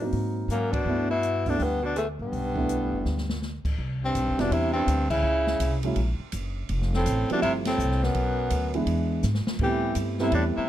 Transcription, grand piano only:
0.01 F#3 A#3 C4 D#4
0.87 A3 B3 D4 E4
1.47 A3 B3 D4 E4
2.55 A3 B3 D4 E4
4.37 G3 B3 C4 D4 E4
5.83 F#3 G#3 A#3 C#4 E4
7.30 F3 G3 A3 C4 E4
8.75 E3 G#3 B3 D4 E4
9.61 G3 A3 B3 C4 E4
10.20 G3 A3 B3 C4 E4

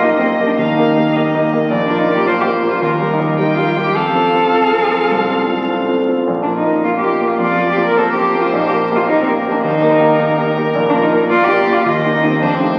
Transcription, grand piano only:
Already playing: A#1 A#3 G4 A#4
0.02 A#3 G4 A#4
0.21 A#3 G4 A#4
0.39 A#3 G4 A#4
0.58 D#2
0.78 A#3 G4 A#4
0.97 A#3 G4 A#4
1.16 A#3 G4 A#4
1.35 A#3 G4 A#4
1.53 A#3 G4 A#4
1.71 A#1
1.89 A#3 F4 A#4
2.08 A#3 F4 A#4
2.26 A#3 F4 A#4
2.44 A#3 F4 A#4
2.63 A#3 F4 A#4
2.82 D#2
3.00 G3 G4 A#4
3.20 G3 G4 A#4
3.38 G3 G4 A#4
3.58 G3 G4 A#4
3.77 G3 G4 A#4
3.96 F2
4.15 C4 F4 A4
4.34 C4 F4 A4
4.53 C4 F4 A4
4.73 C4 F4 A4
4.92 C4 F4 A4
5.11 C2
5.30 C4 F4 A4
5.49 C4 F4 A4
5.68 C4 F4 A4
5.89 C4 F4 A4
6.08 C4 F4 A4
6.27 A#1
6.46 A#3 F4 A#4
6.65 A#3 F4 A#4
6.84 A#3 F4 A#4
7.02 A#3 F4 A#4
7.21 A#3 F4 A#4
7.39 F2
7.58 A#3 F4 A#4
7.77 A#3 F4 A#4
7.97 A#3 F4 A#4
8.16 A#3 F4 A#4
8.35 A#3 F4 A#4
8.53 A#1
8.72 A#3 G4 A#4
8.91 A#3 G4 A#4
9.09 A#3 G4 A#4
9.28 A#3 G4 A#4
9.46 A#3 G4 A#4
9.64 D#2
9.82 A#3 G4 A#4
10.00 A#3 G4 A#4
10.19 A#3 G4 A#4
10.38 A#3 G4 A#4
10.56 A#3 G4 A#4
10.75 A#1
10.93 A#3 F4 A#4
11.12 A#3 F4 A#4
11.30 A#3 F4 A#4
11.48 A#3 F4 A#4
11.67 A#3 F4 A#4
11.86 D#2
12.05 A#3 D#4 G4
12.23 A#3 D#4 G4
12.42 F2
12.61 A3 D#4 G4

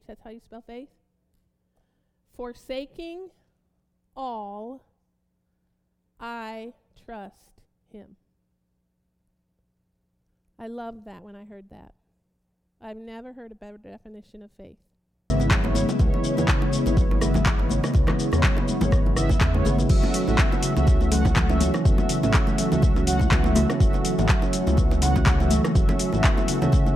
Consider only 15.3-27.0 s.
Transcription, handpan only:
15.40 B3
15.50 F#3
15.75 G#3
15.89 G#3
16.13 E3
16.24 C#3
16.48 C#3
16.62 G#3
16.73 C#3
16.86 B3
16.97 F#3
17.22 G#3
17.35 G#3
17.59 E3
17.70 C#3
17.95 C#3
18.08 G#3
18.19 C#3
18.33 B3
18.43 F#3
18.68 G#3
18.82 G#3
19.05 E3
19.17 C#3
19.41 C#3
19.55 G#3
19.65 C#3
19.78 B3
19.89 F#3
20.03 C#4
20.14 F#3
20.27 E4
20.38 B3
20.63 C#3
20.77 C#4
21.01 A3
21.12 F#3
21.36 F#3
21.50 C#4
21.61 F#3
21.75 E4
21.85 B3
22.10 C#3
22.24 C#4
22.47 A3
22.59 F#3
22.83 F#3
22.97 C#4
23.07 F#3
23.20 E4
23.31 B3
23.56 C#3
23.69 C#4
23.94 A3
24.05 F#3
24.29 F#3
24.43 C#4
24.53 F#3
24.67 E4
24.78 B3
25.02 C#3
25.15 C#4
25.40 A3
25.51 F#3
25.75 F#3
25.89 C#4
26.00 F#3
26.13 E4
26.24 B3
26.48 C#3
26.62 C#4
26.86 A3

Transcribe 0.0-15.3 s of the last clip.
That's how you spell faith? Forsaking all I trust him. I love that when I heard that. I've never heard a better definition of faith.